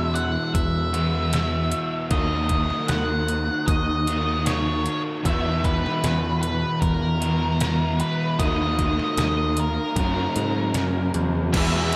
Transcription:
Already playing: E2 B2 E3 B3 E4 F#4 E5
0.15 F#5, closed hi-hat
0.54 E2 E5, kick, closed hi-hat
0.93 E2 B2 E3 B3 E4 F#4, closed hi-hat
1.33 E2 B2 E3 B3 E4 F#4, snare, closed hi-hat
1.72 closed hi-hat
2.10 D#2 D#3 A#3 D#4 F#4 D#5, kick, closed hi-hat
2.49 kick, closed hi-hat
2.70 snare
2.88 D#2 F#5, snare, closed hi-hat
3.28 closed hi-hat
3.67 D#2 D#5, kick, closed hi-hat
4.07 D#3 A#3 D#4 F#4, closed hi-hat
4.46 D#3 A#3 D#4 F#4 C#5, snare, closed hi-hat
4.86 closed hi-hat
5.24 E2 B2 E3 B3 E4 F#4 E5, kick, closed hi-hat
5.64 B4, kick, closed hi-hat
5.86 snare
6.04 E2, snare, closed hi-hat
6.42 B4, closed hi-hat
6.81 E2 A#4, kick, closed hi-hat
7.20 E2 B2 E3 B3 E4 F#4, closed hi-hat
7.59 E2 B2 E3 B3 E4 F#4, snare, closed hi-hat
8.00 B4, closed hi-hat
8.38 D#2 D#3 A#3 D#4 F#4 D#5, kick, closed hi-hat
8.79 kick, closed hi-hat
8.99 snare
9.17 D#2 D#5, snare, closed hi-hat
9.57 A#4, closed hi-hat
9.96 F#2 C#3 F#3 A#3 C#4 F#4, kick, closed hi-hat
10.36 G#2, closed hi-hat
10.74 F#2, snare, closed hi-hat
11.14 E2, closed hi-hat
11.54 E2 B2 E3 G#3 B3 E4 G#4 E5, kick, crash, ride
11.92 G#4, ride

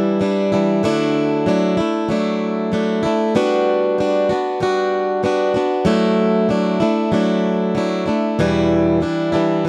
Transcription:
Already playing: E3 G3 D4 E4
0.20 E3 G3 D4 E4
0.52 E3 G3 D4 E4
0.83 D3 F#3 A3 D4 E4
1.46 F#3 A3 D4 E4
1.77 A3 D4 E4
2.09 F#3 A3 D4 E4
2.72 F#3 A3 D4 E4
3.03 A3 D4 E4
3.35 G3 B3 D4 F#4
3.98 G3 B3 D4 F#4
4.29 B3 D4 F#4
4.60 G3 B3 D4 F#4
5.23 G3 B3 D4 F#4
5.54 B3 D4 F#4
5.85 F#3 A3 D4 E4
6.49 F#3 A3 D4 E4
6.80 A3 D4 E4
7.12 F#3 A3 D4 E4
7.75 F#3 A3 D4 E4
8.06 A3 D4 E4
8.39 E2 B2 E3 G3 D4 E4
9.00 E3 G3 D4 E4
9.32 E3 G3 D4 E4
9.65 E3

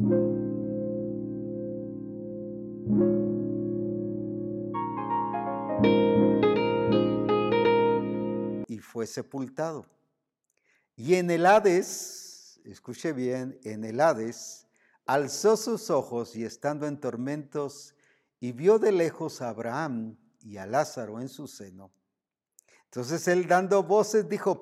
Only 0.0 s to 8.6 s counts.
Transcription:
Already playing: A#2
0.00 G#3 C#4
0.05 D#4 F4
0.11 C5
2.86 A#2 G#3
2.92 C#4 D#4
2.97 F4 C#5
4.74 A#5 C#6
4.97 G#5 C6
5.10 A#5
5.33 F5 G#5
5.46 C#5 F5
5.69 C5 D#5
5.78 A#2 G#3 C#4
5.83 D#4 F4 A#4 C5
6.15 A#2 G#3 C#4
6.19 D#4 F4 C5
6.43 G#4
6.56 A#4
6.87 A#2 G#3 C#4
6.91 D#4 F4 G#4 C5
7.29 G#4
7.52 A#4
7.65 A#4

